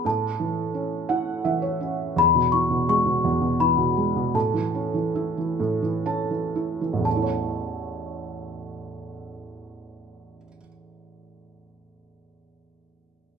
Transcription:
0.05 2.13 A2 medium
0.05 1.79 A5 medium
0.40 1.43 E3 soft
0.74 1.79 C#4 medium
1.09 2.14 E4 soft
1.09 1.43 F#5 medium
1.45 2.14 E3 soft
1.45 1.62 E5 medium
1.62 2.12 C#5 medium
1.81 2.15 C#4 soft
2.16 3.23 E2 medium
2.16 2.54 B5 medium
2.35 2.69 B2 soft
2.52 3.59 E3 soft
2.52 2.88 C#6 medium
2.70 3.04 B2 soft
2.88 3.95 G#3 soft
2.88 3.63 C#6 medium
3.06 3.39 B2 soft
3.24 4.31 E2 medium
3.41 3.76 B2 soft
3.60 4.33 E3 soft
3.60 4.37 B5 medium
3.77 4.14 B2 soft
3.97 4.34 G#3 soft
4.16 4.34 B2 soft
4.34 5.58 A2 medium
4.34 6.50 A5 medium
4.54 4.93 E3 soft
4.75 6.04 C#4 soft
4.94 5.36 E3 soft
5.15 6.54 E4 soft
5.37 5.81 E3 soft
5.60 7.02 A2 medium
5.82 6.29 E3 soft
6.06 7.03 C#4 soft
6.06 7.03 A5 medium
6.30 6.80 E3 soft
6.56 7.05 E4 soft
6.81 7.06 E3 soft
6.93 10.37 A1 soft
6.98 10.43 E2 soft
7.04 10.48 A3 soft
7.04 10.50 A5 medium
7.10 10.54 C#4 soft
7.16 10.60 E4 soft
7.22 10.67 C#5 soft

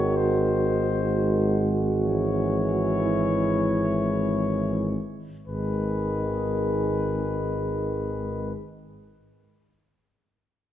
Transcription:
0.00 4.96 G#1 soft
0.00 1.64 D#3 soft
0.00 4.96 G#3 soft
0.00 3.02 F#4 soft
0.00 0.18 C#5 soft
0.17 1.69 C5 soft
1.99 4.96 E3 soft
1.99 4.96 C#5 soft
3.02 5.00 E4 soft
5.47 8.53 G#1 soft
5.47 8.52 D#3 soft
5.47 8.53 G#3 soft
5.47 8.54 G#4 soft
5.47 8.53 B4 soft

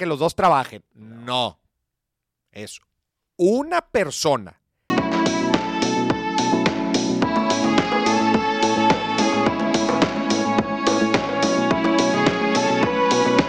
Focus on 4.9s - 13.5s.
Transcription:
4.97 5.09 B1 loud
4.97 6.49 F#3 medium
4.97 6.49 A3 medium
4.97 6.50 C#4 medium
4.97 5.11 E4 medium
4.97 6.50 E4 loud
4.97 kick loud
5.12 5.51 E4 medium
5.12 snare soft
5.26 5.37 B2 loud
5.26 kick medium
5.26 open hi-hat medium
5.40 5.51 B2 medium
5.53 5.65 B1 medium
5.53 6.06 A4 medium
5.53 kick loud
5.53 snare loud
5.82 5.93 B2 medium
5.82 open hi-hat loud
5.96 6.11 B2 medium
6.10 6.21 B1 medium
6.10 6.90 A4 medium
6.10 kick loud
6.38 6.49 B2 medium
6.38 open hi-hat medium
6.52 6.63 B2 medium
6.52 6.63 F#3 medium
6.52 6.63 A3 medium
6.52 6.63 C#4 medium
6.52 6.63 E4 medium
6.66 6.77 B1 medium
6.66 7.19 A3 medium
6.66 kick loud
6.66 snare loud
6.94 7.05 B2 medium
6.94 open hi-hat loud
7.09 7.19 B2 medium
7.21 7.33 A1 loud
7.21 9.15 A3 medium
7.21 9.15 B3 medium
7.21 13.48 C#4 medium
7.21 9.15 C#4 medium
7.21 7.61 E4 medium
7.21 9.16 E4 medium
7.21 13.48 C#5 medium
7.21 kick loud
7.36 high bongo medium
7.36 high conga medium
7.36 low conga medium
7.50 7.61 A2 medium
7.50 open hi-hat medium
7.64 7.75 A2 medium
7.64 8.04 G#4 loud
7.64 low conga loud
7.78 7.89 A1 medium
7.78 kick loud
7.78 snare loud
7.92 high bongo medium
7.92 high conga medium
8.06 8.17 A2 medium
8.06 8.75 A4 loud
8.06 open hi-hat loud
8.20 8.36 A2 medium
8.34 8.45 A1 medium
8.34 kick loud
8.34 high bongo medium
8.34 high conga medium
8.62 8.73 A2 medium
8.62 open hi-hat loud
8.76 8.87 A2 medium
8.76 9.16 A4 loud
8.76 high conga medium
8.90 9.20 A1 medium
8.90 kick loud
8.90 snare loud
8.90 high bongo medium
9.18 9.29 A2 medium
9.18 9.43 G#3 medium
9.18 9.43 B3 medium
9.18 9.43 C#4 medium
9.18 9.43 E4 medium
9.18 9.47 G#4 medium
9.18 open hi-hat loud
9.18 high conga medium
9.32 9.43 A2 medium
9.32 high bongo medium
9.46 9.57 A1 loud
9.46 11.39 G#3 medium
9.46 11.39 B3 medium
9.46 11.40 C#4 medium
9.46 10.31 E4 medium
9.46 11.40 E4 loud
9.46 kick loud
9.59 high conga loud
9.59 low conga medium
9.74 9.85 A2 medium
9.74 kick medium
9.74 open hi-hat loud
9.89 9.99 A2 medium
9.89 high bongo medium
9.89 low conga medium
10.02 10.13 A1 medium
10.02 kick loud
10.02 snare loud
10.16 high conga medium
10.30 10.41 A2 medium
10.30 open hi-hat loud
10.30 high bongo soft
10.45 10.60 A2 medium
10.58 10.69 A1 medium
10.58 kick loud
10.58 high conga loud
10.87 10.98 A2 medium
10.87 open hi-hat loud
10.87 high bongo medium
11.01 11.12 A2 medium
11.01 high conga medium
11.14 11.44 A1 medium
11.14 kick loud
11.14 snare loud
11.29 high bongo soft
11.42 11.54 B2 medium
11.42 11.67 F#3 medium
11.42 11.67 A3 medium
11.42 11.68 C#4 medium
11.42 11.68 E4 medium
11.42 open hi-hat loud
11.42 high conga medium
11.57 11.67 B2 medium
11.70 11.82 B1 loud
11.70 13.48 F#3 medium
11.70 13.48 A3 medium
11.70 13.48 C#4 medium
11.70 12.10 E4 medium
11.70 13.48 E4 medium
11.70 kick loud
11.84 high bongo medium
11.84 high conga loud
11.84 low conga medium
11.99 12.10 B2 loud
11.99 open hi-hat loud
12.13 12.24 B2 medium
12.13 12.52 G#4 loud
12.13 low conga medium
12.26 12.38 B1 medium
12.26 kick loud
12.26 snare loud
12.26 high bongo soft
12.41 high conga medium
12.55 12.66 B2 medium
12.55 12.83 A4 loud
12.55 open hi-hat loud
12.69 12.84 B2 medium
12.83 12.94 B1 medium
12.83 13.48 B4 loud
12.83 kick loud
12.83 high bongo medium
12.83 high conga medium
13.11 13.22 B2 medium
13.11 open hi-hat loud
13.25 13.36 B2 medium
13.25 high bongo soft
13.25 high conga medium
13.39 13.48 B1 medium
13.39 kick loud
13.39 snare loud

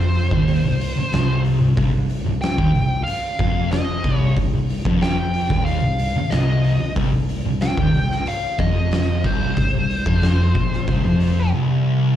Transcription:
0.00 0.27 F1 medium
0.00 0.30 F2 loud
0.00 1.40 C5 medium
0.15 open hi-hat medium
0.31 0.61 D#1 medium
0.31 0.63 D#2 loud
0.31 kick medium
0.48 open hi-hat medium
0.64 0.95 C1 medium
0.64 0.90 C2 medium
0.80 open hi-hat medium
0.97 muted distorted electric guitar stroke medium
0.97 muted picked electric bass stroke soft
1.12 1.58 C1 loud
1.12 1.59 C2 medium
1.12 snare loud
1.12 open hi-hat medium
1.45 open hi-hat medium
1.60 1.76 C1 medium
1.60 1.74 C2 medium
1.76 1.92 C1 loud
1.76 1.91 C2 loud
1.76 kick loud
1.76 open hi-hat medium
1.92 2.23 C1 medium
1.92 2.19 C2 medium
2.10 open hi-hat medium
2.25 2.56 C1 medium
2.25 2.51 C2 medium
2.41 3.03 G5 loud
2.41 snare loud
2.41 open hi-hat medium
2.57 2.73 D#1 medium
2.57 2.73 D#2 loud
2.57 kick loud
2.74 3.05 C1 medium
2.74 3.00 C2 medium
2.74 open hi-hat medium
3.04 3.66 F5 medium
3.04 open hi-hat medium
3.39 4.00 F1 medium
3.39 4.03 F2 medium
3.39 kick loud
3.39 open hi-hat medium
3.71 4.18 D#5 medium
3.71 snare loud
3.71 open hi-hat medium
4.04 4.34 C1 medium
4.04 4.36 C2 loud
4.04 kick loud
4.04 open hi-hat medium
4.18 4.32 C#5 medium
4.37 4.52 C1 medium
4.37 4.53 C2 medium
4.37 kick medium
4.37 open hi-hat medium
4.54 4.84 C1 medium
4.54 4.79 C2 medium
4.69 open hi-hat medium
4.85 5.46 F1 medium
4.85 5.50 F2 loud
4.85 kick loud
5.01 5.65 G5 loud
5.01 snare loud
5.01 open hi-hat medium
5.34 open hi-hat medium
5.50 5.80 D#1 medium
5.50 5.82 D#2 medium
5.50 kick loud
5.50 snare soft
5.65 6.33 F5 loud
5.65 open hi-hat medium
5.82 6.14 C1 medium
5.82 6.09 C2 medium
5.98 open hi-hat medium
6.15 muted picked electric bass stroke soft
6.15 muted distorted electric guitar stroke medium
6.30 6.77 C1 medium
6.30 6.78 C2 loud
6.30 6.92 D#5 medium
6.30 snare loud
6.30 open hi-hat medium
6.64 open hi-hat medium
6.79 6.95 C1 medium
6.79 6.95 C2 medium
6.96 7.11 C1 medium
6.96 7.12 C2 loud
6.96 kick loud
6.96 open hi-hat medium
7.12 7.43 C1 medium
7.12 7.39 C2 medium
7.29 open hi-hat medium
7.45 7.76 C1 medium
7.45 7.71 C2 medium
7.61 8.29 G5 loud
7.61 snare loud
7.61 open hi-hat medium
7.77 7.93 D#1 medium
7.77 7.93 D#2 loud
7.77 kick loud
7.94 8.25 C1 medium
7.94 8.20 C2 medium
7.94 open hi-hat medium
8.11 snare soft
8.26 8.58 F5 loud
8.26 open hi-hat medium
8.59 9.21 F1 medium
8.59 9.23 F2 loud
8.59 9.27 D#5 loud
8.59 kick loud
8.59 open hi-hat medium
8.91 snare loud
8.91 open hi-hat medium
9.24 9.55 C1 medium
9.24 9.56 C2 loud
9.24 11.50 C5 medium
9.24 kick loud
9.24 open hi-hat medium
9.57 9.73 C1 medium
9.57 9.73 C2 medium
9.57 kick loud
9.57 open hi-hat medium
9.74 10.04 C1 medium
9.74 10.00 C2 medium
9.90 open hi-hat medium
10.06 10.52 F1 medium
10.06 10.55 F2 loud
10.06 kick loud
10.22 snare loud
10.22 open hi-hat medium
10.55 10.85 A#1 medium
10.55 10.87 A#2 loud
10.55 kick medium
10.55 open hi-hat soft
10.73 snare soft
10.87 11.03 C1 medium
10.87 11.04 C2 loud
10.87 kick loud
10.87 open hi-hat medium
11.05 11.50 F1 medium
11.05 11.53 F2 loud
11.20 open hi-hat medium
11.53 12.16 C2 loud

